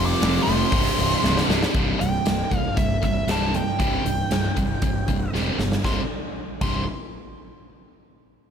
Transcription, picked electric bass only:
0.00 0.12 F1 medium
0.22 0.38 F1 loud
0.47 0.63 F1 medium
0.73 0.88 C1 medium
0.99 1.14 C1 medium
1.24 1.39 C1 medium
1.49 1.65 C1 medium
1.75 1.91 C1 medium
2.01 2.17 C1 medium
2.27 2.43 C1 medium
2.51 2.67 C1 medium
2.77 2.93 C1 medium
3.03 3.19 C1 medium
3.27 3.60 C1 medium
3.80 3.96 C1 medium
4.05 4.21 C1 medium
4.31 4.47 C1 medium
4.57 4.73 C1 medium
4.82 4.98 C1 medium
5.08 5.24 C1 medium
5.33 5.49 E1 medium
5.59 5.75 G1 medium
5.85 5.99 C1 medium
6.61 6.85 C1 medium

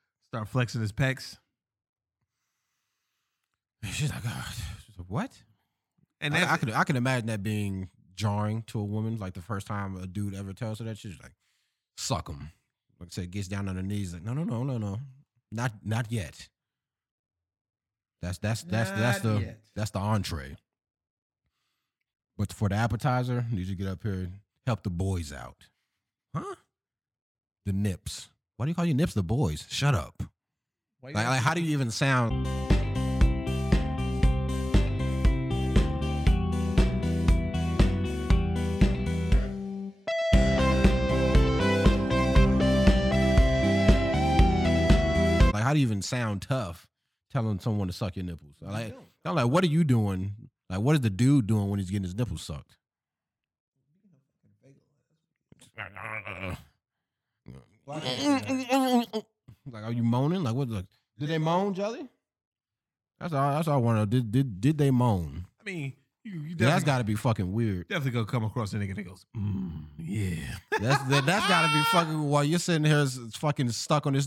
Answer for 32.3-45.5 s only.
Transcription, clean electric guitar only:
32.30 33.65 G3 medium
32.30 32.44 C4 medium
32.30 32.70 E4 medium
32.30 33.46 G4 medium
32.45 32.94 C4 medium
32.71 32.83 D4 medium
32.83 33.20 E4 soft
32.96 33.71 C4 medium
33.21 34.74 E4 medium
33.47 33.98 G4 medium
33.72 34.22 C4 medium
33.98 34.23 G4 medium
34.23 34.47 C4 medium
34.23 35.50 G4 medium
34.49 34.99 C4 medium
34.74 34.87 D4 medium
34.87 35.24 E4 soft
35.00 35.75 C4 medium
35.25 36.77 E4 medium
35.51 36.01 G4 medium
35.76 36.32 C4 medium
36.02 36.27 G4 medium
36.27 38.30 G3 medium
36.27 37.53 F#4 medium
36.53 37.02 B3 medium
36.78 37.28 E4 medium
37.03 37.78 B3 medium
37.29 38.81 E4 medium
37.54 38.03 F#4 medium
37.79 38.55 B3 medium
38.04 38.30 F#4 medium
38.30 39.87 G3 medium
38.30 39.37 F#4 medium
38.56 39.05 B3 medium
38.81 38.95 D4 medium
38.95 39.37 E4 soft
39.07 39.37 B3 medium
40.34 42.36 G3 medium
40.59 41.34 C4 medium
40.84 42.86 G4 medium
41.09 41.59 E4 medium
41.35 41.84 C4 medium
41.60 42.10 E4 medium
41.85 42.60 C4 medium
42.11 43.12 E4 medium
42.36 44.39 G3 medium
42.62 43.37 C4 medium
42.87 44.89 G4 medium
43.12 43.63 E4 medium
43.38 43.87 C4 medium
43.63 44.13 E4 medium
43.88 44.44 C4 medium
44.13 44.92 E4 medium
44.39 45.52 G3 medium
44.64 45.39 B3 medium
44.89 45.52 F#4 medium
45.15 45.52 E4 medium
45.40 45.52 B3 medium

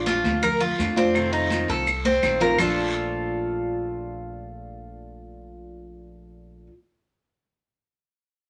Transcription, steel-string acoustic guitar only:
0.06 0.41 F3 medium
0.06 0.42 A3 medium
0.06 0.43 D4 medium
0.06 0.43 F4 medium
0.43 muted steel-string acoustic guitar stroke medium
0.78 0.96 F3 medium
0.78 0.96 A3 soft
0.78 0.96 D4 medium
0.78 0.95 F4 medium
0.96 1.14 A3 medium
0.96 1.14 D4 medium
0.96 1.14 F4 medium
1.14 1.50 C3 medium
1.14 1.49 D#3 medium
1.14 1.50 A3 medium
1.14 1.51 C4 medium
1.14 1.51 F4 medium
1.50 1.86 D#3 medium
1.50 1.87 A3 medium
1.50 1.87 C4 medium
1.50 1.87 F4 medium
1.87 muted steel-string acoustic guitar stroke medium
2.23 2.40 D#3 soft
2.23 2.41 A3 soft
2.23 2.40 C4 medium
2.23 2.39 F4 medium
2.41 2.58 D#3 medium
2.41 2.59 A3 medium
2.41 2.59 C4 medium
2.41 2.58 F4 medium
2.58 6.69 A#2 medium
2.58 6.70 F3 medium
2.58 6.71 A3 medium
2.58 6.72 D4 medium
2.58 6.73 F4 medium

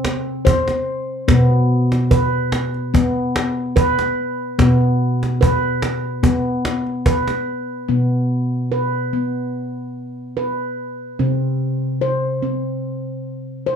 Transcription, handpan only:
0.00 1.24 C3 medium
0.00 0.45 C4 medium
0.45 1.28 C5 medium
1.28 4.55 B2 medium
1.28 2.11 B3 medium
2.11 2.94 B4 medium
2.94 3.76 B3 medium
3.76 4.59 B4 medium
4.59 7.85 B2 medium
4.59 5.41 B3 medium
5.41 6.23 B4 medium
6.23 7.06 B3 medium
7.06 7.89 B4 medium
7.88 11.15 B2 medium
7.88 8.71 B3 medium
8.72 9.13 B4 medium
9.13 9.95 B3 medium
10.37 11.19 B4 medium
11.19 13.76 C3 medium
11.19 12.02 C4 medium
12.01 12.43 C5 medium
12.43 13.25 C4 medium
13.67 13.76 C5 medium

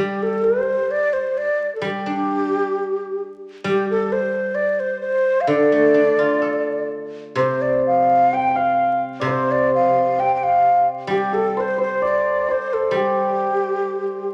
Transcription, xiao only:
0.00 0.24 G4 medium
0.23 0.46 A4 medium
0.44 0.93 C5 medium
0.91 1.15 D5 medium
1.13 1.39 C5 medium
1.38 1.75 D5 medium
1.75 1.86 A4 soft
1.84 3.22 G4 medium
3.69 3.89 G4 medium
3.91 4.14 A4 medium
4.12 4.56 C5 medium
4.55 4.81 D5 medium
4.80 5.00 C5 medium
5.01 5.42 C5 medium
5.41 5.50 F5 medium
5.48 6.89 D5 medium
7.37 7.63 C5 medium
7.62 7.85 D5 medium
7.87 8.36 F5 medium
8.34 8.51 G5 medium
8.51 8.58 G5 medium
8.57 9.03 F5 medium
9.27 9.53 C5 medium
9.51 9.73 D5 medium
9.75 10.22 F5 medium
10.20 10.34 G5 medium
10.35 10.45 G5 medium
10.43 10.88 F5 medium
11.11 11.36 G4 medium
11.34 11.62 A4 medium
11.61 11.80 C5 medium
11.82 12.01 C5 medium
12.05 12.53 D5 medium
12.51 12.75 C5 medium
12.73 12.99 A4 medium
12.97 14.33 G4 medium

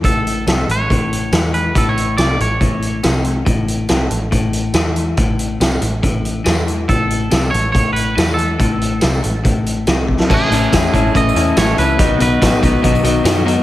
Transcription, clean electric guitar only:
0.05 0.71 A4 medium
0.71 1.52 C#5 loud
1.54 1.76 B4 medium
1.78 1.88 A4 medium
1.89 2.17 C#5 medium
2.18 2.40 D5 medium
2.41 3.22 C#5 loud
6.89 7.50 A4 medium
7.51 7.71 C#5 loud
7.72 7.92 C#5 loud
7.93 8.34 B4 medium
8.34 9.81 A4 medium
10.34 11.17 G#4 medium
11.17 11.58 D#5 loud
11.58 11.78 C#5 loud
11.79 12.21 B4 loud
12.22 13.02 B4 medium

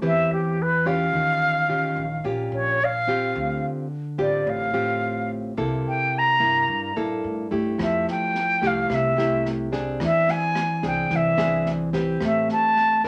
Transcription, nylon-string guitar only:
0.02 1.11 E3 medium
0.02 0.58 C4 medium
0.02 0.58 G4 medium
0.02 0.58 B4 medium
0.86 1.65 C#4 medium
0.86 1.65 F4 medium
0.86 1.65 G4 medium
1.13 2.22 D#3 medium
1.69 2.05 C#4 medium
1.69 2.05 F4 medium
1.69 2.05 G4 medium
2.24 3.32 A#2 medium
2.24 2.79 C#4 soft
2.24 2.80 F4 medium
2.24 2.80 G4 medium
3.07 3.86 C4 medium
3.07 3.87 F4 medium
3.07 3.87 G4 medium
3.34 4.43 D3 medium
4.18 4.70 C4 medium
4.18 4.70 F4 medium
4.18 4.70 G4 medium
4.46 5.54 A2 medium
4.74 5.53 C4 medium
4.74 5.53 F4 medium
4.74 5.53 G4 medium
5.58 6.66 C3 medium
5.58 6.36 A#3 medium
5.58 6.36 E4 medium
5.58 6.36 A4 medium
6.40 6.91 A#3 medium
6.40 6.91 E4 medium
6.68 7.76 G2 medium
6.96 7.47 A#3 medium
6.96 7.47 E4 medium
6.96 7.47 A4 medium
7.51 8.57 A3 medium
7.51 8.58 E4 medium
7.51 8.58 G4 medium
7.78 8.87 F3 soft
8.62 9.13 A3 medium
8.62 9.13 E4 medium
8.62 9.13 G4 medium
8.90 9.98 C3 medium
9.18 9.68 A3 medium
9.18 9.69 E4 medium
9.18 9.69 G4 medium
9.72 10.79 C4 medium
9.72 10.79 D4 medium
9.72 10.79 G#4 medium
10.00 11.08 E3 soft
10.83 11.34 C4 medium
10.83 11.34 D4 medium
10.83 11.34 G#4 medium
11.11 12.19 E3 medium
11.37 11.89 C4 medium
11.37 11.89 D4 medium
11.37 11.89 G#4 medium
11.93 13.00 C4 medium
11.93 13.00 G4 medium
11.93 13.00 B4 medium
12.22 13.08 A3 medium
13.04 13.08 D4 medium
13.04 13.08 E4 medium
13.04 13.08 A#4 medium

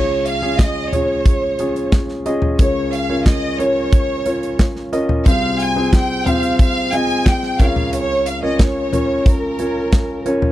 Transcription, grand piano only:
0.00 2.55 C#2 medium
0.00 2.55 C#3 medium
0.00 0.37 C#4 medium
0.00 0.37 F4 medium
0.00 0.37 G#4 medium
0.00 0.37 C#5 medium
0.42 0.87 C#4 medium
0.42 0.87 F4 medium
0.42 0.87 G#4 medium
0.42 0.87 C#5 medium
0.93 1.53 C#4 medium
0.93 1.53 F4 medium
0.93 1.53 G#4 medium
0.93 1.53 C#5 medium
1.59 2.19 C#4 medium
1.59 2.19 F4 medium
1.59 2.19 G#4 medium
1.59 2.19 C#5 medium
2.26 2.56 C#4 medium
2.26 2.56 F4 medium
2.26 2.56 G#4 medium
2.26 2.56 D#5 medium
2.59 5.22 C#2 medium
2.59 5.22 C#3 medium
2.59 3.04 C#4 medium
2.59 3.04 F4 medium
2.59 3.04 A#4 medium
2.59 3.04 C#5 medium
3.09 3.54 C#4 medium
3.09 3.54 F4 medium
3.09 3.54 A#4 medium
3.09 3.54 C#5 medium
3.59 4.19 C#4 medium
3.59 4.19 F4 medium
3.59 4.19 A#4 medium
3.59 4.19 C#5 medium
4.26 4.86 C#4 medium
4.26 4.86 F4 medium
4.26 4.86 A#4 medium
4.26 4.86 C#5 medium
4.93 5.23 C#4 medium
4.93 5.23 F4 medium
4.93 5.23 A#4 medium
4.93 5.23 D#5 medium
5.26 7.56 C2 medium
5.26 7.56 C3 medium
5.26 5.71 C4 medium
5.26 5.71 F4 medium
5.26 5.71 G#4 medium
5.26 5.71 C5 medium
5.76 6.21 C4 medium
5.76 6.21 F4 medium
5.76 6.21 G#4 medium
5.76 6.21 C5 medium
6.26 6.86 C4 medium
6.26 6.86 F4 medium
6.26 6.86 G#4 medium
6.26 6.86 C5 medium
6.93 7.53 C4 medium
6.93 7.53 F4 medium
6.93 7.53 G#4 medium
6.93 7.53 D#5 medium
7.59 10.22 C#2 medium
7.59 10.22 C#3 medium
7.59 8.34 C#4 medium
7.59 8.34 F4 medium
7.59 8.34 A#4 medium
7.59 8.34 C#5 medium
8.43 8.87 C#4 medium
8.43 8.87 F4 medium
8.43 8.88 A#4 medium
8.43 8.88 C#5 medium
8.92 9.52 C#4 medium
8.92 9.52 F4 medium
8.92 9.52 A#4 medium
8.92 9.52 C#5 medium
9.59 10.19 C#4 medium
9.59 10.19 F4 medium
9.59 10.19 A#4 medium
9.59 10.19 C#5 medium
10.26 10.52 C#4 medium
10.26 10.52 F4 medium
10.26 10.52 A#4 medium
10.26 10.52 C#5 medium

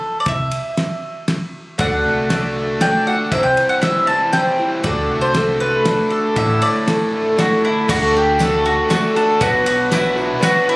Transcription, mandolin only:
0.00 0.17 A4 medium
0.20 0.27 D5 medium
0.28 1.25 E5 loud
1.80 2.81 F#5 medium
2.82 3.07 G5 loud
3.07 3.31 F#5 loud
3.32 3.43 E5 loud
3.43 3.69 G5 medium
3.69 3.81 F#5 medium
3.82 4.07 E5 loud
4.07 4.32 A5 loud
4.33 4.69 G5 loud
4.84 5.20 D5 loud
5.21 5.60 C5 medium
5.60 6.10 B4 loud
6.10 6.35 A4 medium
6.37 6.63 E5 medium
6.62 7.60 D5 medium
7.39 7.64 F#4 medium
7.65 7.88 E4 medium
7.90 8.16 F#4 medium
8.17 8.42 G4 medium
8.41 8.67 A4 medium
8.66 8.89 F#4 medium
8.90 9.14 F#4 loud
9.16 9.40 A4 loud
9.42 9.65 F#4 loud
9.67 9.92 F#4 medium
9.93 10.43 E4 medium
10.43 10.69 F#4 loud
10.69 10.76 E4 medium

